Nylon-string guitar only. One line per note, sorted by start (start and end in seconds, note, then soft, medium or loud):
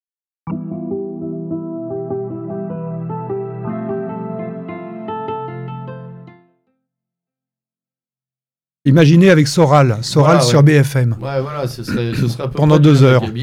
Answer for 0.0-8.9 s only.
0.51 0.69 E4 medium
0.71 0.88 F4 medium
0.91 1.19 G4 medium
1.21 1.29 E4 medium
1.50 1.88 E4 medium
1.90 2.08 G4 medium
2.10 2.28 G4 loud
2.30 2.47 E4 medium
2.50 2.67 G4 medium
2.70 2.87 B4 medium
3.09 3.27 A4 medium
3.29 3.67 G4 medium
3.69 3.86 F4 medium
3.89 4.06 G4 medium
4.09 4.37 A4 medium
4.39 4.47 F4 medium
4.68 5.06 F4 medium
5.08 5.26 A4 medium
5.28 5.45 A4 loud
5.48 5.65 F4 medium
5.68 5.85 A4 medium
5.87 6.05 C5 medium
6.27 6.65 F4 medium
6.67 6.84 C4 medium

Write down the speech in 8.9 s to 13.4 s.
Imaginez avec Soral. Soral Voilà, sur ouais. BFM. Ouais, voilà, ce serait, ce serait à peu Pendant deux heures.